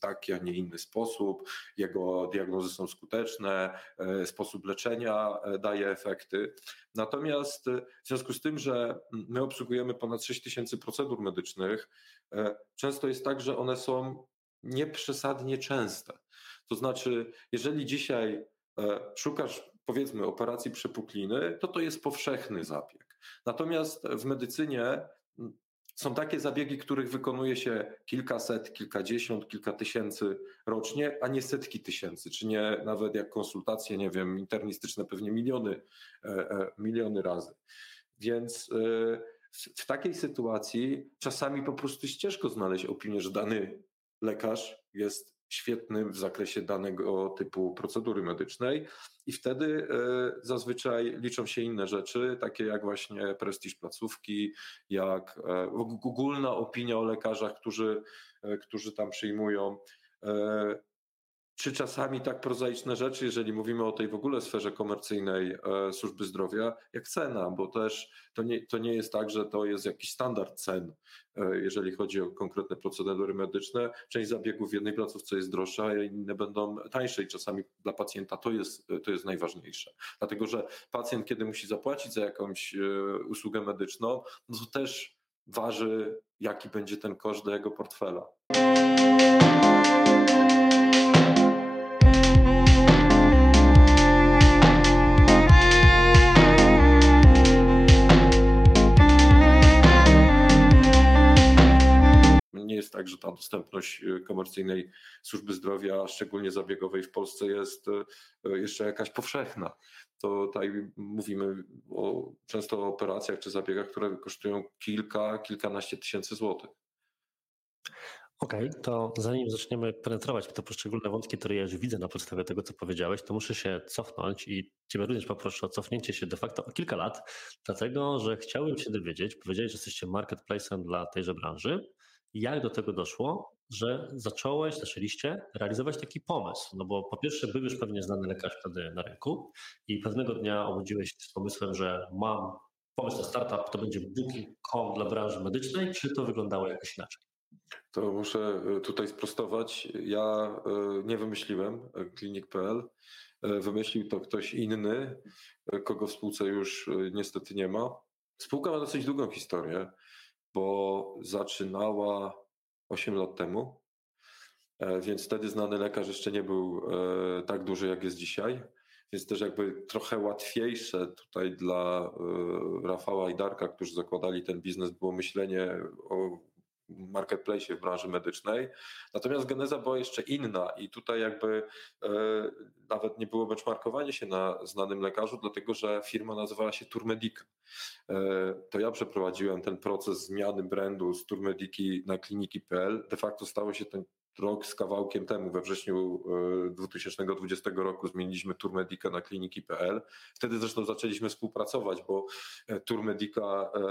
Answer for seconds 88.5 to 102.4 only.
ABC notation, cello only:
X:1
M:4/4
L:1/8
Q:"Swing 16ths" 1/4=138
K:Fdor
V:1 name="Cello"
C4 D4 | C6 z2 | C2 C2 D2 C D- | D6- D E |
F4 E2 D2 | C2 C4- C z | D2 E2 F E D2 | C2 D C3 D2 |]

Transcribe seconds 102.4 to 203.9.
Nie jest tak, że ta dostępność y, komercyjnej służby zdrowia, szczególnie zabiegowej w Polsce jest y, jeszcze jakaś powszechna. To tutaj mówimy o, często o operacjach czy zabiegach, które kosztują kilka, kilkanaście tysięcy złotych. Okej, okay, to zanim zaczniemy penetrować te poszczególne wątki, które ja już widzę na podstawie tego, co powiedziałeś, to muszę się cofnąć i Ciebie również poproszę o cofnięcie się de facto o kilka lat, dlatego że chciałbym się dowiedzieć, powiedziałeś, że jesteście marketplacem dla tejże branży, jak do tego doszło, że zacząłeś, zaczęliście realizować taki pomysł? No bo po pierwsze był już pewnie znany lekarz wtedy na rynku i pewnego dnia obudziłeś się z pomysłem, że mam pomysł na startup, to będzie booking.com dla branży medycznej, czy to wyglądało jakoś inaczej? To muszę e, tutaj sprostować. Ja e, nie wymyśliłem e, klinik.pl. Wymyślił to ktoś inny, kogo w spółce już niestety nie ma. Spółka ma dosyć długą historię bo zaczynała 8 lat temu, e, więc wtedy znany lekarz jeszcze nie był e, tak duży, jak jest dzisiaj. Więc też jakby trochę łatwiejsze tutaj dla e, Rafała i Darka, którzy zakładali ten biznes, było myślenie o marketplace w branży medycznej. Natomiast geneza była jeszcze inna i tutaj jakby e, nawet nie było benchmarkowanie się na znanym lekarzu, dlatego że firma nazywała się Turmedica. E, to ja przeprowadziłem ten proces zmiany brandu z Turmediki na kliniki.pl. De facto stało się to rok z kawałkiem temu, we wrześniu 2020 e, roku zmieniliśmy Turmedica na kliniki.pl. Wtedy zresztą zaczęliśmy współpracować, bo e, Turmedica